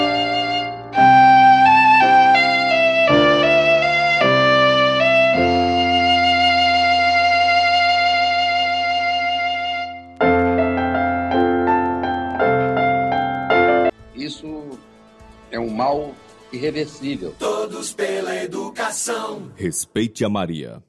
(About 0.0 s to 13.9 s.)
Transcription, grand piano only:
0.00 0.98 A#1 soft
0.00 0.93 D4 soft
0.00 0.93 G4 soft
0.00 0.93 D5 soft
0.97 1.98 C2 soft
2.02 3.04 E4 soft
2.02 3.04 G4 soft
2.02 3.05 C5 soft
3.09 4.18 D2 soft
3.09 4.17 D4 soft
3.09 4.17 F4 soft
3.09 4.18 A#4 soft
4.21 5.35 C2 soft
4.21 5.35 E4 soft
4.21 5.35 G4 soft
4.21 5.35 C5 soft
5.34 10.16 F2 soft
5.34 10.17 F4 soft
5.34 10.18 A4 soft
5.38 10.18 C5 soft
10.21 11.31 F2 soft
10.21 10.57 A4 soft
10.21 10.58 C5 soft
10.21 10.60 F5 medium
10.58 10.78 E5 medium
10.77 10.97 G5 medium
10.94 11.33 F5 soft
11.31 12.37 C4 soft
11.31 12.37 F4 soft
11.31 12.38 A4 soft
11.31 11.68 G5 medium
11.67 12.04 A5 medium
12.03 12.33 G5 medium
12.35 12.42 G5 soft
12.40 13.48 C2 soft
12.40 12.75 A4 soft
12.40 12.75 C5 soft
12.40 12.75 F5 medium
12.77 13.13 F5 medium
13.12 13.49 G5 medium
13.50 13.90 C4 soft
13.50 13.90 F4 soft
13.50 13.68 A4 soft
13.50 13.68 C5 soft
13.50 13.68 F5 medium
13.68 13.87 D5 medium
13.85 13.90 E5 medium

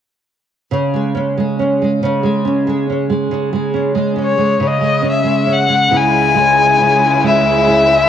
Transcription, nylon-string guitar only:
0.71 2.02 C#3 medium
0.94 1.37 G#3 soft
1.15 1.59 C#4 soft
1.38 1.81 G#3 soft
1.59 2.45 C#4 soft
1.82 2.23 G#3 soft
2.03 3.30 C#3 medium
2.23 2.67 G#3 soft
2.45 2.89 C#4 soft
2.67 3.09 G#3 soft
2.90 3.73 C#4 soft
3.10 3.52 G#3 soft
3.31 4.59 C#3 medium
3.53 3.94 G#3 soft
3.74 4.15 C#4 soft
3.95 4.37 G#3 soft
4.16 5.02 C#4 soft
4.38 4.81 G#3 soft
4.60 5.90 C#3 medium
4.81 5.23 G#3 soft
5.02 5.46 C#4 medium
5.24 5.68 G#3 soft
5.47 6.79 C#4 soft
5.69 6.34 G#3 soft
5.91 8.08 C#3 medium
5.91 7.67 E4 medium
6.34 7.23 G#3 soft
6.80 8.08 C#4 soft
7.23 8.08 G#3 soft
7.68 8.08 E4 medium

